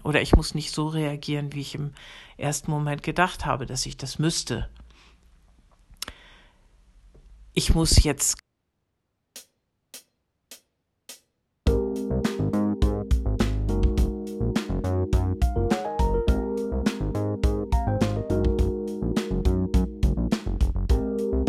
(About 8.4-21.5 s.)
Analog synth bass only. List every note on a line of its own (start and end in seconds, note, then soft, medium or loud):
11.67 11.77 G#1 loud
12.10 12.20 C2 medium
12.39 12.49 G#1 medium
12.53 12.73 G#2 loud
12.82 13.02 G#2 loud
13.26 13.35 G#1 medium
13.40 13.70 G#1 medium
13.69 13.89 F#1 medium
13.98 14.07 F#1 loud
14.41 14.51 A#1 medium
14.69 14.79 F#1 loud
14.84 15.04 F#2 loud
15.13 15.33 F#2 loud
15.56 15.66 F#1 medium
15.99 16.19 F#1 medium
16.28 16.38 G#1 loud
16.72 16.82 C2 medium
17.01 17.10 G#1 medium
17.15 17.35 G#2 loud
17.44 17.64 G#2 loud
17.87 17.97 G#1 medium
18.01 18.21 G#1 medium
18.30 18.50 F#1 loud
18.59 18.69 F#1 loud
19.02 19.12 A#1 medium
19.31 19.41 F#1 medium
19.45 19.65 F#2 medium
19.74 19.84 F#2 medium
20.03 20.13 F#1 medium
20.17 20.27 A#1 medium
20.46 20.56 F#1 medium
20.61 20.71 F1 medium
20.75 20.85 F#1 medium
20.90 21.00 G#1 loud
21.33 21.43 C2 medium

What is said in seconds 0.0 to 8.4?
Oder ich muss nicht so reagieren, wie ich im ersten Moment gedacht habe, dass ich das müsste. Ich muss jetzt